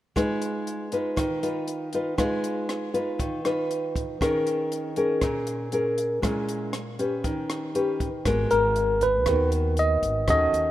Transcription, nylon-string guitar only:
0.16 1.15 G#3 medium
0.16 0.88 D#4 soft
0.16 0.88 F4 soft
0.16 0.89 B4 medium
0.92 1.39 D#4 medium
0.92 1.39 F4 medium
0.92 1.39 B4 medium
1.16 2.16 D#3 medium
1.43 1.89 D#4 medium
1.43 1.89 F4 medium
1.43 1.90 B4 medium
1.94 2.15 D#4 medium
1.94 2.15 F4 medium
1.94 2.15 B4 medium
2.18 3.17 G#3 medium
2.18 2.90 D#4 medium
2.18 2.90 F4 medium
2.18 2.91 B4 medium
2.94 3.41 D#4 medium
2.94 3.41 F4 medium
2.94 3.41 B4 medium
3.19 4.18 D#3 medium
3.44 4.17 D#4 medium
3.44 4.17 F4 medium
3.44 4.17 B4 medium
4.21 5.20 D#3 medium
4.21 4.93 C#4 medium
4.21 4.93 G#4 soft
4.21 4.93 A#4 medium
4.97 5.69 C#4 medium
4.97 5.69 G#4 medium
4.97 5.69 A#4 medium
5.22 6.21 A#2 medium
5.72 6.19 C#4 medium
5.72 6.19 G#4 soft
5.72 6.19 A#4 medium
6.22 7.22 A#2 medium
6.22 6.73 G#3 soft
6.22 6.74 C#4 medium
6.22 6.74 E4 medium
6.99 7.71 C#4 medium
6.99 7.71 G4 medium
6.99 7.71 B4 medium
7.24 8.23 D#3 medium
7.75 8.08 C#4 medium
7.75 8.08 G4 medium
7.75 8.08 B4 medium
8.26 9.25 G#3 medium
8.26 9.23 B3 soft
8.26 9.24 F#4 soft
8.26 9.24 A#4 medium
9.27 10.26 D#3 soft
9.27 10.25 B3 soft
9.27 10.25 F#4 soft
9.27 10.25 A#4 medium
10.28 10.71 D#3 medium
10.28 10.71 C#4 medium
10.28 10.71 F#4 medium
10.28 10.71 A4 medium

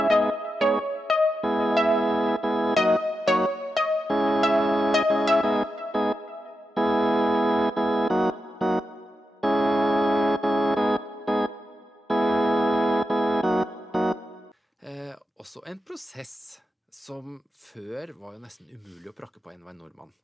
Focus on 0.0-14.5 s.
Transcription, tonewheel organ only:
0.10 0.30 G#3 medium
0.10 0.30 B3 medium
0.10 0.30 D#4 medium
0.10 0.30 G#4 medium
0.61 0.79 G#3 medium
0.61 0.79 B3 medium
0.61 0.79 D#4 medium
0.61 0.79 G#4 medium
1.43 2.36 G#3 medium
1.43 2.36 B3 medium
1.43 2.36 E4 medium
1.43 2.36 G#4 medium
2.43 2.74 G#3 medium
2.43 2.74 B3 medium
2.43 2.74 E4 medium
2.43 2.74 G#4 medium
2.76 2.96 F#3 medium
2.76 2.96 A#3 medium
2.76 2.96 D#4 medium
2.76 2.96 F#4 loud
3.27 3.45 F#3 medium
3.27 3.45 A#3 medium
3.27 3.46 D#4 medium
3.27 3.46 F#4 medium
4.10 5.02 G#3 medium
4.10 5.02 C#4 medium
4.10 5.03 E4 medium
4.10 5.03 G#4 loud
5.10 5.41 G#3 medium
5.10 5.41 C#4 medium
5.10 5.41 E4 medium
5.10 5.41 G#4 medium
5.43 5.63 G#3 medium
5.43 5.63 B3 medium
5.43 5.63 D#4 medium
5.43 5.63 G#4 loud
5.94 6.12 G#3 medium
5.94 6.12 B3 medium
5.94 6.12 D#4 medium
5.94 6.12 G#4 medium
6.76 7.69 G#3 medium
6.76 7.69 B3 medium
6.76 7.69 E4 medium
6.76 7.69 G#4 loud
7.76 8.07 G#3 medium
7.76 8.07 B3 medium
7.76 8.08 E4 medium
7.76 8.08 G#4 medium
8.10 8.30 F#3 medium
8.10 8.30 A#3 medium
8.10 8.30 D#4 medium
8.10 8.30 F#4 loud
8.61 8.79 F#3 medium
8.61 8.79 A#3 medium
8.61 8.79 D#4 medium
8.61 8.79 F#4 medium
9.43 10.36 G#3 medium
9.43 10.36 C#4 medium
9.43 10.36 E4 medium
9.43 10.36 G#4 loud
10.43 10.74 G#3 medium
10.43 10.74 C#4 medium
10.43 10.74 E4 medium
10.43 10.74 G#4 medium
10.76 10.96 G#3 medium
10.76 10.96 B3 medium
10.76 10.96 D#4 medium
10.76 10.96 G#4 loud
11.27 11.45 G#3 medium
11.27 11.46 B3 medium
11.27 11.46 D#4 medium
11.27 11.46 G#4 medium
12.10 13.02 G#3 medium
12.10 13.02 B3 medium
12.10 13.03 E4 medium
12.10 13.03 G#4 loud
13.10 13.41 G#3 medium
13.10 13.41 B3 medium
13.10 13.41 E4 medium
13.10 13.41 G#4 medium
13.43 13.63 F#3 medium
13.43 13.63 A#3 medium
13.43 13.63 D#4 medium
13.43 13.63 F#4 loud
13.94 14.12 F#3 medium
13.94 14.12 A#3 medium
13.94 14.12 D#4 medium
13.94 14.12 F#4 medium

